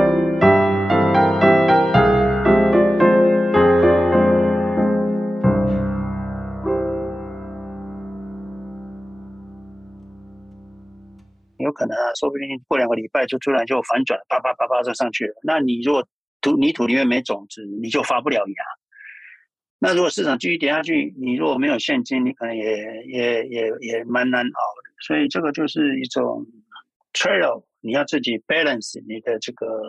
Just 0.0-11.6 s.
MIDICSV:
0, 0, Header, 1, 2, 480
1, 0, Start_track
1, 0, Key_signature, 0, "major"
1, 0, Tempo, 508044
1, 404, Time_signature, 3, 2, 24, 8
1, 2330, Tempo, 552486
1, 3770, Tempo, 657174
1, 4730, Tempo, 601202
1, 5690, Tempo, 591133
1, 7610, Tempo, 571429
1, 9783, End_track
2, 0, Start_track
2, 0, Title_t, "Grand piano"
2, 0, Program_c, 0, 0
2, 0, Note_on_c, 0, 52, 32
2, 0, Note_on_c, 0, 55, 33
2, 0, Note_on_c, 0, 60, 35
2, 0, Note_on_c, 0, 65, 45
2, 0, Note_on_c, 0, 74, 63
2, 362, Note_off_c, 0, 52, 0
2, 365, Note_off_c, 0, 55, 0
2, 367, Note_off_c, 0, 60, 0
2, 371, Note_off_c, 0, 65, 0
2, 390, Note_on_c, 0, 76, 72
2, 399, Note_off_c, 0, 74, 0
2, 399, Note_on_c, 0, 43, 46
2, 401, Note_on_c, 0, 67, 55
2, 578, Control_c, 0, 64, 127
2, 832, Note_off_c, 0, 67, 0
2, 849, Note_on_c, 0, 77, 61
2, 850, Note_off_c, 0, 43, 0
2, 852, Note_on_c, 0, 52, 31
2, 858, Note_on_c, 0, 55, 30
2, 859, Note_off_c, 0, 76, 0
2, 864, Note_on_c, 0, 69, 47
2, 866, Note_on_c, 0, 60, 33
2, 1082, Note_on_c, 0, 79, 60
2, 1087, Note_off_c, 0, 69, 0
2, 1096, Note_off_c, 0, 77, 0
2, 1099, Note_on_c, 0, 70, 47
2, 1309, Note_off_c, 0, 52, 0
2, 1312, Note_off_c, 0, 55, 0
2, 1316, Note_off_c, 0, 60, 0
2, 1333, Note_off_c, 0, 70, 0
2, 1335, Note_on_c, 0, 76, 67
2, 1339, Note_on_c, 0, 52, 31
2, 1342, Note_off_c, 0, 79, 0
2, 1347, Note_on_c, 0, 55, 33
2, 1348, Note_on_c, 0, 60, 37
2, 1348, Note_on_c, 0, 67, 47
2, 1362, Control_c, 0, 64, 0
2, 1585, Note_off_c, 0, 67, 0
2, 1590, Note_on_c, 0, 79, 68
2, 1596, Note_off_c, 0, 76, 0
2, 1600, Note_on_c, 0, 70, 51
2, 1800, Note_off_c, 0, 52, 0
2, 1805, Note_off_c, 0, 55, 0
2, 1805, Note_off_c, 0, 60, 0
2, 1826, Note_off_c, 0, 70, 0
2, 1834, Note_on_c, 0, 77, 74
2, 1837, Note_on_c, 0, 36, 48
2, 1838, Note_off_c, 0, 79, 0
2, 1843, Note_on_c, 0, 68, 53
2, 2008, Control_c, 0, 64, 127
2, 2295, Note_off_c, 0, 68, 0
2, 2311, Note_off_c, 0, 36, 0
2, 2316, Note_on_c, 0, 76, 58
2, 2323, Note_on_c, 0, 53, 32
2, 2323, Note_on_c, 0, 67, 46
2, 2324, Note_off_c, 0, 77, 0
2, 2327, Note_on_c, 0, 56, 31
2, 2329, Note_on_c, 0, 60, 34
2, 2342, Control_c, 0, 64, 0
2, 2545, Note_off_c, 0, 67, 0
2, 2558, Note_off_c, 0, 76, 0
2, 2558, Note_on_c, 0, 74, 58
2, 2569, Note_on_c, 0, 65, 45
2, 2768, Note_off_c, 0, 53, 0
2, 2769, Note_off_c, 0, 56, 0
2, 2770, Note_off_c, 0, 60, 0
2, 2788, Note_off_c, 0, 65, 0
2, 2794, Note_on_c, 0, 72, 65
2, 2800, Note_on_c, 0, 53, 32
2, 2801, Note_on_c, 0, 65, 49
2, 2802, Note_off_c, 0, 74, 0
2, 2806, Note_on_c, 0, 56, 32
2, 2806, Note_on_c, 0, 60, 35
2, 3241, Note_off_c, 0, 53, 0
2, 3243, Note_off_c, 0, 65, 0
2, 3244, Note_off_c, 0, 56, 0
2, 3244, Note_off_c, 0, 60, 0
2, 3262, Note_on_c, 0, 68, 63
2, 3273, Note_off_c, 0, 72, 0
2, 3277, Note_on_c, 0, 41, 42
2, 3277, Note_on_c, 0, 60, 49
2, 3454, Control_c, 0, 64, 127
2, 3500, Note_off_c, 0, 60, 0
2, 3509, Note_off_c, 0, 68, 0
2, 3512, Note_on_c, 0, 74, 58
2, 3516, Note_on_c, 0, 65, 46
2, 3752, Note_off_c, 0, 65, 0
2, 3755, Note_off_c, 0, 41, 0
2, 3768, Note_off_c, 0, 74, 0
2, 3768, Note_on_c, 0, 72, 45
2, 3776, Note_on_c, 0, 53, 28
2, 3779, Note_on_c, 0, 65, 33
2, 3782, Note_on_c, 0, 56, 31
2, 3784, Note_on_c, 0, 60, 31
2, 4212, Note_off_c, 0, 53, 0
2, 4215, Note_off_c, 0, 56, 0
2, 4216, Note_off_c, 0, 60, 0
2, 4242, Note_on_c, 0, 53, 28
2, 4242, Note_on_c, 0, 60, 30
2, 4245, Note_on_c, 0, 56, 28
2, 4251, Control_c, 0, 64, 0
2, 4471, Note_off_c, 0, 65, 0
2, 4495, Note_off_c, 0, 72, 0
2, 4704, Note_off_c, 0, 53, 0
2, 4704, Note_off_c, 0, 60, 0
2, 4705, Note_off_c, 0, 56, 0
2, 4728, Note_on_c, 0, 72, 40
2, 4729, Note_on_c, 0, 36, 34
2, 4735, Note_on_c, 0, 43, 33
2, 4900, Control_c, 0, 64, 127
2, 5687, Note_on_c, 0, 64, 27
2, 5704, Note_on_c, 0, 67, 25
2, 5708, Note_off_c, 0, 72, 0
2, 5720, Note_on_c, 0, 72, 28
2, 8416, Note_off_c, 0, 36, 0
2, 8422, Note_off_c, 0, 43, 0
2, 8835, Note_off_c, 0, 64, 0
2, 8844, Note_off_c, 0, 67, 0
2, 8852, Note_off_c, 0, 72, 0
2, 9415, Control_c, 0, 64, 0
2, 9783, End_track
0, 0, End_of_file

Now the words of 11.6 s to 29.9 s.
有可能啊，说不定过两个礼拜就突然就反转，叭叭叭叭就上去了。那你如果土泥土里面没种子，你就发不了芽。那如果市场继续跌下去，你如果没有现金，你可能也也也也蛮难熬的。所以这个就是一种 trade，你要自己 balance 你的这个